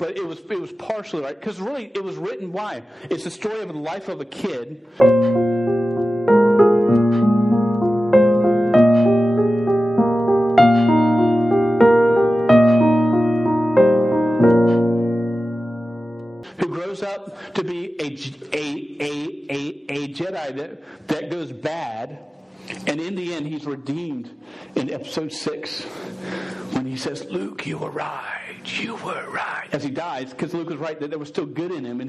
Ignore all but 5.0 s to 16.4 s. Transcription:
\new Staff \with { instrumentName = "Grand piano" } { \time 3/4 \key ees \mixolydian \tempo 4 = 96 << { c''2 bes'8 aes'8~ | aes'4. r8 c''4 | ees''2. | f''2 bes'4 |
ees''2 c''4 | bes'2~ bes'8 r8 | } \\ { bes,8 f'8 g'8 f'8 aes8 f'8 | bes,8 aes8 bes8 f'8 aes8 f'8 | bes,8 g'8 aes'8 g'8 bes8 g'8 | bes,8 ees'8 f'8 g'8 bes8 g'8 |
bes,8 ees'8 f'8 ees'8 g8 ees'8 | <bes, f des' f'>2. | } >> }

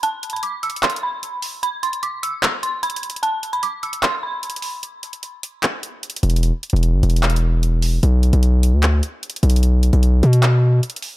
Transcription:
<<
  \new Staff \with { instrumentName = "Synth bell" } { \time 4/4 \key b \phrygian \tempo 4 = 150 a''8. b''16 d'''8 e'''8 c'''8 b''4. | b''8 c'''8 d'''8 e'''8 r8 c'''8 b''8 r8 | a''8. b''16 d'''8 e'''8 c'''8 b''4. | r1 |
r1 | r1 | r1 | }
  \new Staff \with { instrumentName = "808-style bass" } { \clef bass \time 4/4 \key b \phrygian r1 | r1 | r1 | r2. r8 e,,8~ |
e,,16 r8 e,,8 g,,16 e,,2~ e,,8 | b,,8. b,,4 d,8. r4 b,,8~ | b,,8. b,,8. b,4. r4 | }
  \new DrumStaff \with { instrumentName = "Drums" } \drummode { \time 4/4 \tuplet 3/2 { hh16 r16 r16 hh16 hh16 hh16 hh16 r16 r16 hh16 hh16 hh16 <hc hh>16 hh16 hh16 r16 r16 r16 } hh8 hho8 | hh8 hh16 hh16 hh8 hh8 <hc hh>8 hh8 \tuplet 3/2 { hh16 hh16 hh16 hh16 hh16 hh16 } | hh8 hh16 hh16 hh8 hh16 hh16 <hc hh>4 \tuplet 3/2 { hh16 hh16 hh16 hho16 r16 r16 } | hh8 hh16 hh16 hh8 hh8 <hc hh>8 hh8 \tuplet 3/2 { hh16 hh16 hh16 hh16 hh16 hh16 } |
\tuplet 3/2 { hh16 r16 r16 hh16 hh16 hh16 hh16 r16 r16 hh16 hh16 hh16 <hc hh>16 hh16 hh16 r16 r16 r16 } hh8 hho8 | hh8 hh16 hh16 hh8 hh8 <hc hh>8 hh8 \tuplet 3/2 { hh16 hh16 hh16 hh16 hh16 hh16 } | hh8 hh16 hh16 hh8 hh16 hh16 <hc hh>4 \tuplet 3/2 { hh16 hh16 hh16 hho16 r16 r16 } | }
>>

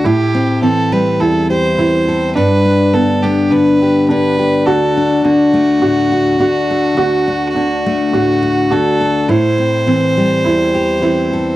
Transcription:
<<
  \new Staff \with { instrumentName = "Fiddle" } { \time 4/4 \key d \mixolydian \tempo 4 = 104 g'4 a'8 b'8 a'8 c''4. | b'4 a'8 g'8 b'4 b'4 | a'4 fis'2.~ | fis'2. a'4 |
c''1 | }
  \new Staff \with { instrumentName = "Felt piano" } { \time 4/4 \key d \mixolydian e'4 c'4 e'4 e'4 | d'4 b4 d'4 d'4 | fis'4 d'4 fis'4 fis'4 | fis'4 d'4 fis'4 fis'4 |
e'4 c'4 e'4 e'4 | }
  \new Staff \with { instrumentName = "Steel-string acoustic guitar" } { \time 4/4 \key d \mixolydian << { r8 c'4 g4 g'8 c'8 a'8 | r8 d'4 b4 g'8 d'8 g'8 | r8 d'4 a4 fis'8 d'8 a'8 | r8 d'4 a4 fis'8 d'8 a'8 |
r8 c'4 g4 g'8 c'8 a'8 | } \\ { a,4 e4 e,4 e4 | g,4 d4 d4 d4 | d,4 d4 a,4 d4 | d,4 d4 a,4 d4 |
a,4 e4 e,4 e4 | } >> }
>>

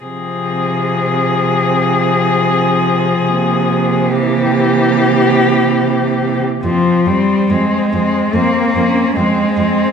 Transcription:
<<
  \new Staff \with { instrumentName = "Cello" } { \time 4/4 \key f \minor \tempo 4 = 73 aes'1~ | aes'4 g'2~ g'8. r16 | c'8 c'8 c'8 c'8 c'8 c'8 c'8 c'8 | }
  \new Staff \with { instrumentName = "Cello" } { \time 4/4 \key f \minor c'1 | bes2.~ bes8. r16 | r2 c'8 des'8 c'4 | }
  \new Staff \with { instrumentName = "Cello" } { \clef bass \time 4/4 \key f \minor f1~ | f4 e2~ e8. r16 | f8 g8 aes4 bes4 aes4 | }
  \new Staff \with { instrumentName = "Cello" } { \clef bass \time 4/4 \key f \minor c1 | c2.~ c8. r16 | f,8 f,8 f,8 f,8 f,8 f,8 f,8 f,8 | }
>>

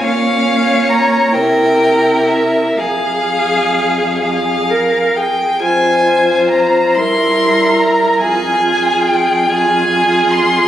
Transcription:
<<
  \new Staff \with { instrumentName = "Violin" } { \time 6/8 \key f \minor \tempo 4. = 46 f''4 bes''8 g''4 e''8 | f''4. f''4 g''8 | aes''4 bes''8 c'''4 bes''8 | aes''4 g''8 aes''4 c'''8 | }
  \new Staff \with { instrumentName = "Violin" } { \time 6/8 \key f \minor des''4. bes'4. | aes'2~ aes'16 r8. | c''4. bes'4. | aes'4. aes'4. | }
  \new Staff \with { instrumentName = "Viola" } { \time 6/8 \key f \minor des'4. e'4. | aes'4. aes'8 bes'8 aes'8 | f'4. e'4. | f'4. f'4. | }
  \new Staff \with { instrumentName = "Cello" } { \clef bass \time 6/8 \key f \minor bes,4. c4. | f,2~ f,8. r16 | f,4. g,4. | f,2. | }
>>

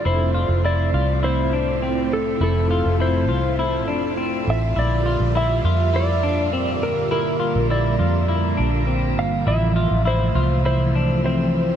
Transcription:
<<
  \new Staff \with { instrumentName = "Synth bell" } { \time 4/4 \key f \major \tempo 4 = 102 r1 | r1 | r1 | r1 |
r4 e''8 c''4 r8 e''16 g''8. | }
  \new Staff \with { instrumentName = "Electric slide guitar" } { \time 4/4 \key f \major c''4 d''4 c''4. a'8 | a'4 c''4. r4 e''8 | d''4 e''4 d''4. bes'8 | bes'4 d''4. r4 f''8 |
e''4 c''4 c''4 c''4 | }
  \new Staff \with { instrumentName = "Clean electric guitar" } { \time 4/4 \key f \major e'8 f'8 e'8 f'8 e'8 d'8 c'4 | e'8 f'8 e'8 f'8 e'8 d'8 c'4 | e'8 f'8 e'8 f'8 e'8 d'8 c'4 | e'8 f'8 e'8 f'8 e'8 d'8 c'4 |
e'8 f'8 e'8 f'8 e'8 d'8 c'4 | }
  \new Staff \with { instrumentName = "String machine" } { \time 4/4 \key f \major << { f'1~ | f'1~ | f'1~ | f'1 |
e1 | } \\ { <a c' e'>1~ | <a c' e'>1 | <d g bes>1~ | <d g bes>1 |
<c f a>1 | } >> }
  \new Staff \with { instrumentName = "Fingered electric bass" } { \clef bass \time 4/4 \key f \major f,,8. f,,8. c,2~ c,8 | f,,8. f,,8. c,4 f,,4 a,,8 | bes,,8. bes,,8. f,2~ f,8 | bes,,8. bes,,8. f,4 bes,,4 g,,8 |
a,,8. a,,8. c,2~ c,8 | }
>>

